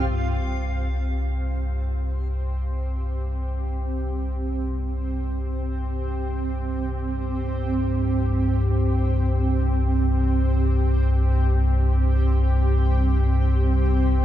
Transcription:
Already playing: C4 F4 G4 F5
0.11 C2 G2
3.42 G5

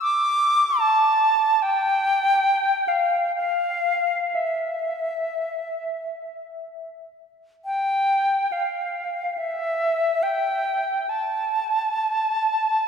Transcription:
0.02 D6
0.80 A5
1.62 G5
2.88 F5
3.36 F5
4.35 E5
7.65 G5
8.52 F5
9.37 E5
10.23 G5
11.09 A5

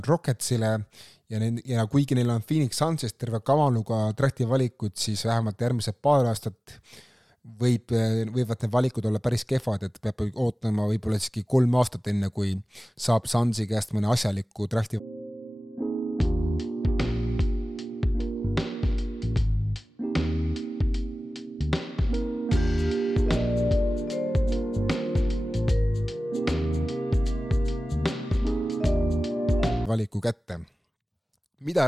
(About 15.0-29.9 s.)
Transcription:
Already playing: A#3 C4 D#4 G4 C5
15.78 A#3 C4 D#4
15.82 G#4
16.19 D#2 A#3 D4 F4, kick, closed hi-hat
16.23 G4
16.60 closed hi-hat
16.84 A#3 D4 F4, kick
16.88 G4
17.00 A#1, snare, closed hi-hat
17.39 kick, closed hi-hat
17.79 closed hi-hat
18.03 kick
18.15 A#3 D4 F4
18.20 A#4, closed hi-hat
18.44 G1
18.57 snare, closed hi-hat
18.83 kick, snare
18.98 closed hi-hat
19.22 A1, closed hi-hat
19.36 G#1, kick, closed hi-hat
19.76 closed hi-hat
19.99 A#3 C4 D#4
20.04 G4
20.15 D#2, snare, closed hi-hat
20.56 closed hi-hat
20.80 kick
20.94 closed hi-hat
21.36 closed hi-hat
21.60 D2, closed hi-hat
21.73 snare, closed hi-hat
21.99 kick, snare
22.09 A#3 C4 D#4
22.13 A#4, closed hi-hat
22.49 D#2 D#3 G3 A#3 D4 F4, kick, closed hi-hat, crash, shaker
22.53 F4 G4
22.78 shaker
22.91 closed hi-hat
23.15 A#3 D4 F4, kick, shaker
23.20 G#4
23.26 A#4 D#5
23.31 A#1, snare, closed hi-hat, shaker
23.35 D5
23.57 shaker
23.71 kick, closed hi-hat
23.97 shaker
24.07 D5, closed hi-hat, shaker
24.13 C5
24.35 kick, shaker
24.48 A#3 D4 F4 A#4, shaker
24.52 closed hi-hat
24.74 G1, shaker
24.89 snare, closed hi-hat, shaker
25.15 kick, snare, shaker
25.30 closed hi-hat
25.54 A1, closed hi-hat, shaker
25.68 G#1 C3 G#3 A#3 G4 A#4, kick, closed hi-hat, shaker
25.95 shaker
26.08 closed hi-hat
26.32 A#3 C4 D#4, shaker
26.36 G4
26.47 D#2, snare, closed hi-hat, shaker
26.73 shaker
26.89 closed hi-hat
27.13 kick, shaker
27.26 closed hi-hat, shaker
27.51 kick, shaker
27.65 closed hi-hat, shaker
27.90 D2, shaker
28.06 snare, closed hi-hat, shaker
28.31 kick, snare, shaker
28.42 A#3 C4 D#4
28.46 G#4, closed hi-hat
28.70 closed hi-hat, shaker
28.80 D3 G3 A#3 D4 F4 D#5, kick
28.84 D#2 F4 G4 D5, closed hi-hat, shaker
29.11 shaker
29.24 closed hi-hat
29.48 A#3 D4 F4, kick, shaker
29.53 G4
29.59 E5
29.63 A#1 F5, snare, closed hi-hat, shaker

